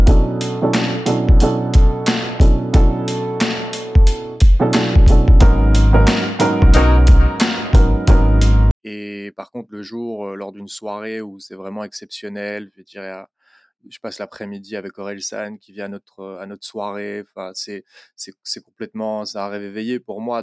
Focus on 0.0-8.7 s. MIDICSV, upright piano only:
0, 0, Header, 1, 2, 480
1, 0, Start_track
1, 0, Key_signature, 5, "minor"
1, 0, Tempo, 666667
1, 55, Time_signature, 4, 2, 24, 8
1, 6271, End_track
2, 0, Start_track
2, 0, Title_t, "Upright piano"
2, 0, Program_c, 0, 0
2, 45, Note_on_c, 0, 47, 93
2, 48, Note_on_c, 0, 54, 88
2, 50, Note_on_c, 0, 61, 82
2, 53, Note_on_c, 0, 62, 86
2, 55, Note_on_c, 0, 64, 83
2, 59, Note_on_c, 0, 69, 100
2, 401, Note_off_c, 0, 47, 0
2, 402, Note_off_c, 0, 54, 0
2, 403, Note_off_c, 0, 61, 0
2, 404, Note_off_c, 0, 62, 0
2, 406, Note_off_c, 0, 64, 0
2, 407, Note_off_c, 0, 69, 0
2, 442, Note_on_c, 0, 47, 80
2, 445, Note_on_c, 0, 54, 85
2, 448, Note_on_c, 0, 61, 87
2, 450, Note_on_c, 0, 62, 89
2, 453, Note_on_c, 0, 64, 82
2, 456, Note_on_c, 0, 69, 103
2, 658, Note_off_c, 0, 47, 0
2, 660, Note_off_c, 0, 54, 0
2, 661, Note_off_c, 0, 61, 0
2, 662, Note_off_c, 0, 62, 0
2, 664, Note_off_c, 0, 64, 0
2, 665, Note_off_c, 0, 69, 0
2, 758, Note_on_c, 0, 47, 91
2, 760, Note_on_c, 0, 54, 84
2, 763, Note_on_c, 0, 61, 81
2, 767, Note_on_c, 0, 62, 85
2, 769, Note_on_c, 0, 64, 89
2, 771, Note_on_c, 0, 69, 93
2, 991, Note_off_c, 0, 47, 0
2, 993, Note_off_c, 0, 54, 0
2, 994, Note_off_c, 0, 61, 0
2, 996, Note_off_c, 0, 62, 0
2, 997, Note_off_c, 0, 64, 0
2, 998, Note_off_c, 0, 69, 0
2, 1016, Note_on_c, 0, 47, 89
2, 1018, Note_on_c, 0, 54, 80
2, 1021, Note_on_c, 0, 61, 81
2, 1024, Note_on_c, 0, 62, 78
2, 1027, Note_on_c, 0, 64, 84
2, 1029, Note_on_c, 0, 69, 106
2, 1690, Note_off_c, 0, 47, 0
2, 1691, Note_off_c, 0, 54, 0
2, 1693, Note_off_c, 0, 61, 0
2, 1694, Note_off_c, 0, 62, 0
2, 1696, Note_off_c, 0, 64, 0
2, 1697, Note_off_c, 0, 69, 0
2, 1721, Note_on_c, 0, 47, 78
2, 1724, Note_on_c, 0, 54, 61
2, 1727, Note_on_c, 0, 61, 65
2, 1729, Note_on_c, 0, 62, 64
2, 1732, Note_on_c, 0, 64, 65
2, 1734, Note_on_c, 0, 69, 80
2, 1953, Note_off_c, 0, 47, 0
2, 1954, Note_off_c, 0, 54, 0
2, 1956, Note_off_c, 0, 61, 0
2, 1957, Note_off_c, 0, 62, 0
2, 1958, Note_off_c, 0, 64, 0
2, 1960, Note_off_c, 0, 69, 0
2, 1966, Note_on_c, 0, 47, 83
2, 1969, Note_on_c, 0, 54, 85
2, 1972, Note_on_c, 0, 61, 85
2, 1973, Note_on_c, 0, 62, 88
2, 1977, Note_on_c, 0, 64, 89
2, 1979, Note_on_c, 0, 69, 108
2, 3095, Note_off_c, 0, 47, 0
2, 3096, Note_off_c, 0, 54, 0
2, 3098, Note_off_c, 0, 61, 0
2, 3099, Note_off_c, 0, 62, 0
2, 3100, Note_off_c, 0, 64, 0
2, 3101, Note_off_c, 0, 69, 0
2, 3309, Note_on_c, 0, 47, 90
2, 3311, Note_on_c, 0, 54, 83
2, 3314, Note_on_c, 0, 61, 84
2, 3317, Note_on_c, 0, 62, 79
2, 3319, Note_on_c, 0, 64, 78
2, 3322, Note_on_c, 0, 69, 102
2, 3399, Note_off_c, 0, 47, 0
2, 3401, Note_off_c, 0, 54, 0
2, 3404, Note_off_c, 0, 61, 0
2, 3407, Note_off_c, 0, 62, 0
2, 3409, Note_off_c, 0, 64, 0
2, 3409, Note_on_c, 0, 47, 74
2, 3412, Note_off_c, 0, 69, 0
2, 3412, Note_on_c, 0, 54, 66
2, 3415, Note_on_c, 0, 61, 70
2, 3418, Note_on_c, 0, 62, 67
2, 3420, Note_on_c, 0, 64, 68
2, 3423, Note_on_c, 0, 69, 80
2, 3637, Note_off_c, 0, 47, 0
2, 3639, Note_off_c, 0, 54, 0
2, 3640, Note_off_c, 0, 61, 0
2, 3641, Note_off_c, 0, 62, 0
2, 3642, Note_off_c, 0, 64, 0
2, 3644, Note_off_c, 0, 69, 0
2, 3660, Note_on_c, 0, 47, 71
2, 3662, Note_on_c, 0, 54, 64
2, 3665, Note_on_c, 0, 61, 59
2, 3668, Note_on_c, 0, 62, 65
2, 3670, Note_on_c, 0, 64, 63
2, 3673, Note_on_c, 0, 69, 84
2, 3879, Note_off_c, 0, 54, 0
2, 3883, Note_off_c, 0, 47, 0
2, 3884, Note_off_c, 0, 61, 0
2, 3886, Note_off_c, 0, 62, 0
2, 3887, Note_off_c, 0, 64, 0
2, 3887, Note_on_c, 0, 44, 101
2, 3889, Note_off_c, 0, 69, 0
2, 3890, Note_on_c, 0, 54, 82
2, 3892, Note_on_c, 0, 59, 90
2, 3895, Note_on_c, 0, 61, 93
2, 3898, Note_on_c, 0, 63, 95
2, 3900, Note_on_c, 0, 70, 102
2, 4242, Note_off_c, 0, 44, 0
2, 4243, Note_off_c, 0, 54, 0
2, 4244, Note_off_c, 0, 59, 0
2, 4245, Note_off_c, 0, 61, 0
2, 4247, Note_off_c, 0, 63, 0
2, 4248, Note_off_c, 0, 70, 0
2, 4265, Note_on_c, 0, 44, 101
2, 4267, Note_on_c, 0, 54, 91
2, 4270, Note_on_c, 0, 59, 90
2, 4273, Note_on_c, 0, 61, 90
2, 4275, Note_on_c, 0, 63, 87
2, 4278, Note_on_c, 0, 70, 113
2, 4490, Note_off_c, 0, 44, 0
2, 4491, Note_off_c, 0, 54, 0
2, 4492, Note_off_c, 0, 59, 0
2, 4493, Note_off_c, 0, 61, 0
2, 4494, Note_off_c, 0, 63, 0
2, 4496, Note_off_c, 0, 70, 0
2, 4599, Note_on_c, 0, 44, 109
2, 4601, Note_on_c, 0, 54, 97
2, 4604, Note_on_c, 0, 59, 89
2, 4606, Note_on_c, 0, 61, 92
2, 4610, Note_on_c, 0, 63, 87
2, 4612, Note_on_c, 0, 70, 114
2, 4832, Note_off_c, 0, 44, 0
2, 4833, Note_off_c, 0, 54, 0
2, 4835, Note_off_c, 0, 59, 0
2, 4836, Note_off_c, 0, 61, 0
2, 4837, Note_off_c, 0, 63, 0
2, 4838, Note_off_c, 0, 70, 0
2, 4854, Note_on_c, 0, 44, 97
2, 4856, Note_on_c, 0, 54, 84
2, 4859, Note_on_c, 0, 59, 84
2, 4861, Note_on_c, 0, 61, 97
2, 4865, Note_on_c, 0, 63, 88
2, 4867, Note_on_c, 0, 70, 108
2, 5529, Note_off_c, 0, 44, 0
2, 5530, Note_off_c, 0, 54, 0
2, 5532, Note_off_c, 0, 59, 0
2, 5533, Note_off_c, 0, 61, 0
2, 5534, Note_off_c, 0, 63, 0
2, 5536, Note_off_c, 0, 70, 0
2, 5564, Note_on_c, 0, 44, 70
2, 5567, Note_on_c, 0, 54, 72
2, 5570, Note_on_c, 0, 59, 72
2, 5572, Note_on_c, 0, 61, 68
2, 5574, Note_on_c, 0, 63, 72
2, 5577, Note_on_c, 0, 70, 89
2, 5794, Note_off_c, 0, 44, 0
2, 5796, Note_off_c, 0, 54, 0
2, 5797, Note_off_c, 0, 59, 0
2, 5798, Note_off_c, 0, 61, 0
2, 5800, Note_off_c, 0, 63, 0
2, 5801, Note_off_c, 0, 70, 0
2, 5818, Note_on_c, 0, 44, 95
2, 5820, Note_on_c, 0, 54, 89
2, 5822, Note_on_c, 0, 59, 90
2, 5825, Note_on_c, 0, 61, 89
2, 5828, Note_on_c, 0, 63, 91
2, 5830, Note_on_c, 0, 70, 101
2, 6271, Note_off_c, 0, 44, 0
2, 6271, Note_off_c, 0, 54, 0
2, 6271, Note_off_c, 0, 59, 0
2, 6271, Note_off_c, 0, 61, 0
2, 6271, Note_off_c, 0, 63, 0
2, 6271, Note_off_c, 0, 70, 0
2, 6271, End_track
0, 0, End_of_file